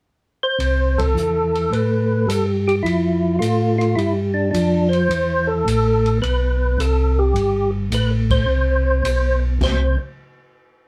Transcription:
0.43 C5
0.59 C2, ride
0.98 A4, kick, ride
1.15 E2, hi-hat pedal
1.55 ride
1.71 A2 B4, ride
2.27 G2 A4, hi-hat pedal, ride
2.68 G4, ride
2.83 F2 E4, ride
3.39 A2 F4, hi-hat pedal, ride
3.78 F4, ride
3.96 G2 E4, ride
4.34 D4
4.51 F2 D4, hi-hat pedal, ride
4.89 C5
4.93 ride
5.09 E2, ride
5.47 A4
5.65 A1, hi-hat pedal, ride
6.06 ride
6.22 B1 B4, ride
6.78 C2 A4, hi-hat pedal, ride
7.19 G4
7.34 G1, ride
7.90 A1 B4, hi-hat pedal, ride
8.30 C5, kick, ride
8.46 C2
9.03 B1, hi-hat pedal, ride
9.61 C2 C5, kick, snare, crash

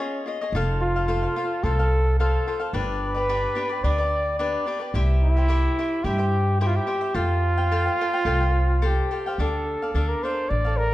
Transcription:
Already playing: C#4
0.00 F4 G#4 C#5 D#5
0.26 F4 G#4 C#5 D#5
0.41 G#4 C#5 D#5
0.52 F1 F4 A4 C5 F5
0.81 F4
0.96 A4 C5 F5
1.08 F4 A4 C5 F5
1.22 A4 C5 F5
1.36 F4 A4 C5 F5
1.64 C2 F4 A4 C5 F5
1.79 A4 C5 F5
2.19 F4 A4 C5 F5
2.47 F4 A4 C5 F5
2.60 A4 C5 F5
2.73 G1 D4 G4 B4 D5
3.06 B4
3.14 G4 B4 D5
3.29 D4 G4 B4 D5
3.55 D4 G4 B4 D5
3.69 G4 B4 D5
3.84 D2 D4 G4 B4 D5
3.98 G4 B4 D5
4.39 D4 G4 B4 D5
4.66 D4 G4 B4 D5
4.79 G4 B4 D5
4.94 C2 E4 G4 C5 E5
5.24 E4
5.37 G4 C5 E5
5.48 E4 G4 C5 E5
5.79 E4 G4 C5 E5
6.04 G2 E4 G4 C5 E5
6.18 G4 C5 E5
6.61 E4 G4 C5 E5
6.67 F4
6.76 G4
6.87 E4 G4 C5 E5
7.01 G4 C5 E5
7.14 F2 F4 A4 C5 F5 G5
7.58 C5 F5 G5
7.71 A4 C5 F5 G5
7.85 C5 F5 G5
8.01 A4 C5 F5 G5
8.13 C5 F5 G5
8.25 C2 A4 C5 F5 G5
8.40 C5 F5 G5
8.82 G4 A4 C5 F5 G5
9.11 A4 C5 F5 G5
9.26 C5 F5 G5
9.38 D2 D4 A4 D5 F5
9.82 A4 D5 F5
9.94 D2 D4 A4 D5 F5
10.09 A#4
10.23 D4 A4 C5 D5 F5
10.50 A1 D5
10.65 A4 D5 F5
10.78 A#4

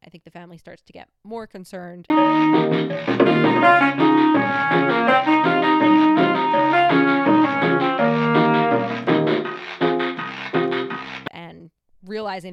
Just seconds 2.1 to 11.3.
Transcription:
Already playing: D#4
2.17 D#2, cowbell, high conga, long guiro
2.53 A#3 D#4 G4, high conga, short guiro
2.71 high conga, short guiro
2.90 A#1, cowbell, long guiro
3.07 A#1, low conga
3.20 low conga
3.26 D#2 A#3 D#4 F4 G4, low timbale, short guiro
3.44 D#4, low conga, short guiro
3.56 low conga
3.62 C#2 F4, cowbell, high conga, long guiro
3.81 C#4
3.98 C#4 D#4 F4 G#4, high conga, short guiro
4.17 short guiro
4.34 G#1 C#4, cowbell, high conga, low conga, long guiro
4.53 G#1
4.71 C#2 C#4 F4 G#4, high conga, low timbale, short guiro
4.89 A#3, short guiro
5.07 C2 C4, cowbell, high conga, long guiro
5.25 D#4
5.43 C4 D#4 F4 G4, high conga, short guiro
5.62 D#4, short guiro
5.80 G2 D#4, cowbell, high conga, low conga, long guiro
5.99 G2
6.16 C2 C4 D#4 F4 G4, high conga, low timbale, short guiro
6.35 D#4, short guiro
6.53 C#2, cowbell, high conga, long guiro
6.72 F4
6.89 C#4 F4 G#4, high conga, short guiro
7.08 short guiro
7.26 G#1 D#4, cowbell, high conga, low conga, long guiro
7.44 G#1 C#4
7.62 C#2 C#4 F4 G#4, high conga, low timbale, short guiro
7.80 C4, short guiro
7.98 D#2 A#3, cowbell, high conga, long guiro
8.35 A#3 D#4 G4, high conga, short guiro
8.54 short guiro
8.71 A#1, cowbell, high conga, low conga, long guiro
8.90 A#1, high timbale
9.07 D#2 A#3 D#4 G4, high conga, low conga, high timbale, short guiro
9.27 low timbale, short guiro
9.44 F2, high conga, high timbale, long guiro
9.81 C4 F4 G#4, high conga, high timbale, short guiro
9.99 high timbale, short guiro
10.17 C2, high conga, high timbale, long guiro
10.53 C2 C4 F4 G4, high conga, high timbale, short guiro
10.71 high timbale, short guiro
10.90 C2, high conga, high timbale, long guiro

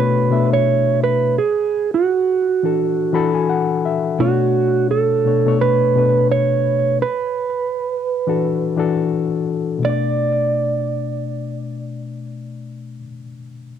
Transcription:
Already playing: B2 A3 D4 F#4 C#5
0.00 B4
0.30 B2 A3 D4 E5
0.53 C#5
1.03 B4
1.38 G#4
1.94 F#4
2.63 E3 D4 F#4 A4
3.13 E3 D4 F#4 A4 B5
3.35 G#5
3.49 F#5
3.85 E5
4.19 B2 A3 C#4 F#4 C#5
4.27 D4
4.91 A4
5.24 B2 A3 D4 C#5
5.45 B2 A3 D4 C#5
5.61 B4
5.96 B2 A3 D4 B4
6.32 C#5
7.02 B4
8.27 E3 D4 F#4 A4
8.77 E3 D4 F#4 A4
9.79 B2 A3
9.85 D4 D5
9.89 D5

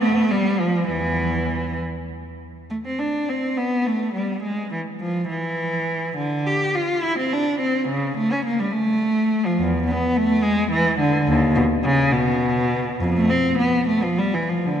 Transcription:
0.01 A3
0.30 G3
0.60 F3
0.88 E2 E3
2.70 A3
2.86 C4
2.99 D4
3.29 C4
3.57 B3
3.86 A3
4.14 G3
4.44 G#3
4.72 E3
5.01 F3
5.28 E3
6.18 D3
6.47 G4
6.75 F4
7.04 E4
7.18 C4
7.33 D4
7.60 C4
7.89 C#3
8.17 A3
8.32 C#4
8.45 A#3
8.59 G3
8.72 A3
9.46 F3
9.60 E2
9.88 B3
10.17 A3
10.43 G#3
10.71 E3
10.99 D3
11.29 D#2
11.56 B2
11.84 C#3
12.12 B2
13.00 F2
13.16 A3
13.29 C4
13.58 B3
13.87 A3
14.03 F3
14.18 G3
14.34 E3
14.49 F3
14.66 D3

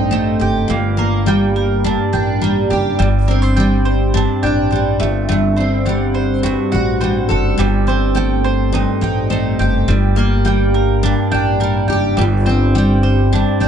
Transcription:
Already playing: A1 G2 G3 C4 D#4 C5 G5
0.11 A3 C5
0.40 F#1 G4 G5
0.68 G1 G2 A#3
0.97 A#3 A#4
1.26 G3 G5
1.56 A#4
1.84 G2 D4
2.13 A1 D4 G5
2.42 G3 A#4
2.70 F#1 G4 G5
2.99 G1 G2 G3
3.28 C4 A#4
3.42 C5
3.56 G3 G5
3.85 C5
4.14 G2 D4
4.43 A1 D4 G5
4.71 G3 C5
5.00 G1 G2 A3
5.29 G2 A3
5.56 C4 C5
5.86 G3 F#5
6.15 C5
6.43 G2 F#4
6.72 A1 F#4 F#5
7.01 G3 C5
7.29 F#1 A4 F#5
7.58 G1 G2 G3
7.87 C4 C5
8.15 A3 G5
8.44 C5
8.72 G2 D#4
9.01 A1 D#4 G5
9.30 A3 C5
9.59 F#1 G4 G5
9.88 G1 G2 G3
10.16 A#3 A#4
10.45 G3 G5
10.74 A#4
11.03 G2 D4
11.32 A1 D4 G5
11.60 G3 A#4
11.88 F#1 G4 G5
12.17 G1 G2 G3
12.46 C4 C5
12.75 G3 G5
13.03 C5
13.33 G2 D4
13.60 A1 D4 G5

